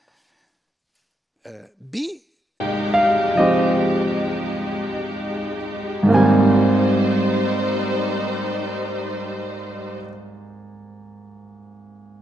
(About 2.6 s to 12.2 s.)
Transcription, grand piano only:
2.60 6.01 G#2 soft
2.60 6.09 C3 soft
2.60 6.04 D#3 soft
2.60 6.07 A#3 soft
2.60 3.39 G4 medium
2.60 6.10 C#5 medium
2.60 2.94 F5 medium
2.60 2.90 G5 medium
2.94 3.36 F5 medium
3.35 6.08 F3 soft
3.35 6.10 G#3 soft
3.35 6.09 C4 soft
3.35 6.10 D#4 soft
3.35 5.56 D#5 medium
3.39 6.06 G4 medium
3.39 6.06 C5 medium
6.03 9.95 G#2 medium
6.03 9.98 D#3 medium
6.09 10.01 A#3 medium
6.09 10.04 C4 medium
6.14 10.07 G3 medium
6.14 10.02 G#5 medium

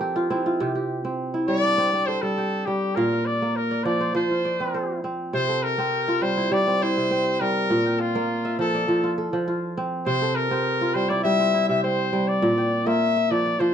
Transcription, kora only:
0.00 0.65 F3 medium
0.00 0.30 C4 medium
0.00 0.60 G4 medium
0.00 1.18 A4 medium
0.00 0.98 A#4 medium
0.00 0.75 C5 medium
0.00 0.52 D5 medium
0.16 0.46 F4 medium
0.30 1.04 C4 medium
0.30 1.33 E4 medium
0.46 1.40 F4 medium
0.60 2.94 C3 medium
0.60 0.75 G4 medium
0.75 2.17 G4 medium
1.05 1.77 C4 medium
1.34 2.91 E4 medium
1.48 2.21 G3 medium
1.64 3.31 D4 medium
1.78 1.93 C4 medium
1.93 3.73 C4 medium
2.08 3.03 A4 medium
2.23 2.66 G3 medium
2.38 3.79 G4 medium
2.67 3.02 G3 medium
2.97 4.20 A#2 medium
2.97 3.12 F5 medium
3.12 4.12 F5 medium
3.42 5.35 A#3 medium
3.71 4.45 D5 medium
3.85 4.13 F3 medium
4.01 4.74 C5 medium
4.15 5.39 F3 medium
4.31 5.82 F4 soft
4.45 5.56 D5 medium
4.60 5.04 C4 medium
4.74 5.93 C5 medium
5.04 5.78 C4 medium
5.33 6.96 C3 medium
5.49 6.80 A4 medium
5.78 6.67 C4 medium
5.78 7.19 G4 medium
6.08 6.88 F4 medium
6.22 6.50 G3 medium
6.37 6.82 E4 medium
6.51 7.40 G3 medium
6.67 7.10 C4 medium
6.82 8.21 E4 medium
6.97 7.75 C3 medium
7.11 8.91 C4 medium
7.41 7.75 G3 medium
7.70 8.94 A#2 medium
7.86 8.79 G5 medium
8.15 9.24 A#3 medium
8.15 9.15 F5 medium
8.45 8.94 E5 medium
8.59 8.87 F3 medium
8.75 9.85 D5 medium
8.88 9.32 F3 medium
9.04 9.47 F4 medium
9.18 10.21 A4 medium
9.33 10.12 F3 medium
9.48 10.81 F4 medium
9.77 10.51 C4 medium
10.06 11.68 C3 medium
10.22 11.54 A4 medium
10.51 11.39 C4 medium
10.51 11.92 G4 medium
10.81 11.60 F4 medium
10.95 11.24 G3 medium
11.10 11.54 E4 medium
11.25 12.12 G3 medium
11.40 11.83 C4 medium
11.54 12.93 E4 medium
11.69 12.47 C3 medium
11.84 13.64 C4 medium
12.13 12.47 G3 medium
12.42 13.65 A#2 medium
12.58 13.51 G5 medium
12.86 13.73 A#3 medium
12.86 13.73 F4 medium
13.16 13.66 E5 medium
13.31 13.59 F3 medium
13.46 13.73 D5 medium
13.60 13.73 F3 medium

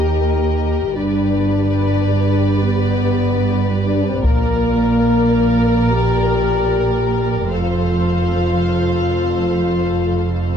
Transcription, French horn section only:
0.00 0.97 G4 medium
0.96 2.61 D4 medium
2.62 3.67 B3 medium
3.84 4.04 D4 medium
4.04 4.24 C4 medium
4.22 5.87 A#3 medium
5.89 7.53 G4 medium
7.54 10.28 F4 medium
10.45 10.56 C4 soft

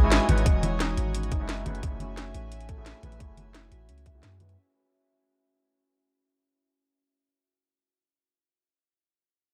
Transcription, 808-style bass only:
0.00 0.19 G#1 medium
0.29 0.44 G#1 medium
0.46 0.96 E1 loud
0.97 1.31 G#1 medium
1.32 1.65 F#1 medium
1.66 1.81 F#1 loud
1.83 2.33 F#1 loud
2.35 2.93 A1 medium
3.03 3.19 A1 medium
3.20 3.70 F#1 medium
3.72 3.90 A1 medium
3.89 4.22 C#2 medium
4.23 4.56 F#2 medium

